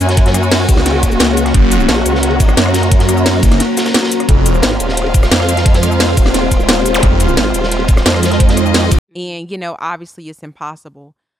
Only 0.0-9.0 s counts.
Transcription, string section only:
0, 0, Header, 1, 2, 480
1, 0, Start_track
1, 0, Tempo, 342857
1, 242, Time_signature, 4, 2, 24, 8
1, 12580, End_track
2, 0, Start_track
2, 0, Title_t, "String section"
2, 0, Program_c, 0, 48
2, 0, Note_on_c, 0, 61, 73
2, 0, Note_on_c, 0, 66, 90
2, 0, Note_on_c, 0, 80, 82
2, 2554, Note_on_c, 0, 82, 76
2, 2698, Note_off_c, 0, 80, 0
2, 6001, Note_off_c, 0, 61, 0
2, 6001, Note_on_c, 0, 65, 86
2, 6002, Note_off_c, 0, 66, 0
2, 6240, Note_on_c, 0, 72, 77
2, 6348, Note_on_c, 0, 77, 85
2, 7347, Note_off_c, 0, 82, 0
2, 10768, Note_on_c, 0, 75, 88
2, 10911, Note_off_c, 0, 77, 0
2, 12580, Note_off_c, 0, 65, 0
2, 12580, Note_off_c, 0, 72, 0
2, 12580, Note_off_c, 0, 75, 0
2, 12580, End_track
0, 0, End_of_file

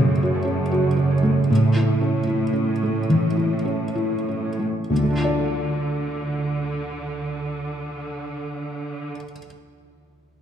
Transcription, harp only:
0, 0, Header, 1, 2, 480
1, 0, Start_track
1, 0, Key_signature, -1, "minor"
1, 0, Tempo, 762389
1, 941, Time_signature, 4, 2, 24, 8
1, 941, Tempo, 800000
1, 1901, Tempo, 873362
1, 2381, Tempo, 937500
1, 2861, Tempo, 884956
1, 3341, Tempo, 875912
1, 5877, End_track
2, 0, Start_track
2, 0, Title_t, "Harp"
2, 0, Program_c, 0, 46
2, 0, Note_on_c, 0, 42, 41
2, 0, Note_on_c, 0, 49, 31
2, 0, Note_on_c, 0, 57, 28
2, 0, Note_on_c, 0, 61, 33
2, 0, Note_on_c, 0, 66, 32
2, 209, Note_off_c, 0, 57, 0
2, 217, Note_on_c, 0, 57, 30
2, 444, Note_off_c, 0, 66, 0
2, 452, Note_on_c, 0, 66, 29
2, 689, Note_off_c, 0, 61, 0
2, 697, Note_on_c, 0, 61, 30
2, 946, Note_on_c, 0, 45, 35
2, 960, Note_off_c, 0, 66, 0
2, 962, Note_off_c, 0, 49, 0
2, 965, Note_off_c, 0, 42, 0
2, 1174, Note_off_c, 0, 57, 0
2, 1181, Note_on_c, 0, 57, 23
2, 1415, Note_on_c, 0, 64, 23
2, 1649, Note_off_c, 0, 61, 0
2, 1656, Note_on_c, 0, 61, 25
2, 1908, Note_on_c, 0, 52, 23
2, 2133, Note_off_c, 0, 57, 0
2, 2140, Note_on_c, 0, 57, 19
2, 2380, Note_off_c, 0, 64, 0
2, 2387, Note_on_c, 0, 64, 21
2, 2620, Note_off_c, 0, 61, 0
2, 2626, Note_on_c, 0, 61, 19
2, 2866, Note_on_c, 0, 50, 21
2, 2881, Note_off_c, 0, 61, 0
2, 2882, Note_off_c, 0, 45, 0
2, 2883, Note_off_c, 0, 52, 0
2, 2883, Note_off_c, 0, 64, 0
2, 2896, Note_off_c, 0, 57, 0
2, 2903, Note_on_c, 0, 57, 22
2, 2941, Note_on_c, 0, 62, 22
2, 2980, Note_on_c, 0, 65, 23
2, 3019, Note_on_c, 0, 74, 22
2, 5162, Note_off_c, 0, 50, 0
2, 5200, Note_off_c, 0, 57, 0
2, 5238, Note_off_c, 0, 62, 0
2, 5277, Note_off_c, 0, 65, 0
2, 5317, Note_off_c, 0, 74, 0
2, 5877, End_track
0, 0, End_of_file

